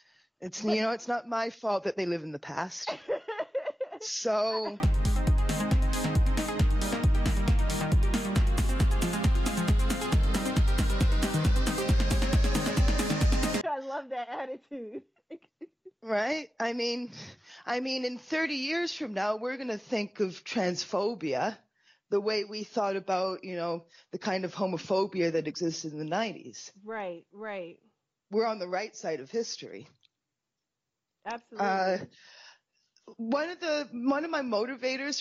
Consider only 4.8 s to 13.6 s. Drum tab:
HH |xxoxxxoxxxoxxxox|xxo-xxoxxxoxxxox|xxoxxxoxxxoxxxox|xxoxxxoxxxoxxxox|
SH |----------------|----------------|x-xxxxxxx-xxxxxx|x-xxxxxxx-xxxxxx|
SD |o-----o-o--o--o-|o--o--o-o-----o-|o-o-o-o-o-o-o-o-|o-o-o-o-o-o-o-o-|
BD |o-o-o---o---o---|o---o-o-o---o---|o-o-o---o---o---|o---o-o-o---o---|

HH |xxoxxxoxxxoxxxox|
SH |x-xxxxxxx-xxxxxx|
SD |oooooooooooooooo|
BD |o-o-o---o---o---|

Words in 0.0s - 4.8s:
it's you know it's not my fault that they live in the past. So